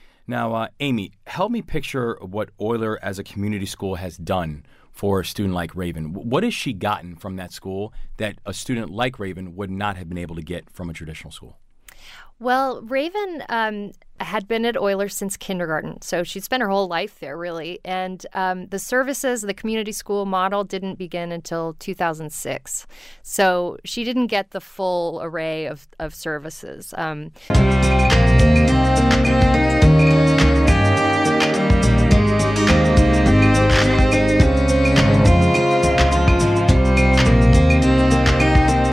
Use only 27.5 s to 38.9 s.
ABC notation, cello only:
X:1
M:4/4
L:1/8
Q:"Swing 16ths" 1/4=105
K:Cphr
V:1 name="Cello"
G,2 B,2 C2 C E | D3 G3 G,2 | A,2 B,2 C2 C E | D3 F3 F,2 |
G,2 B,2 C2 E C |]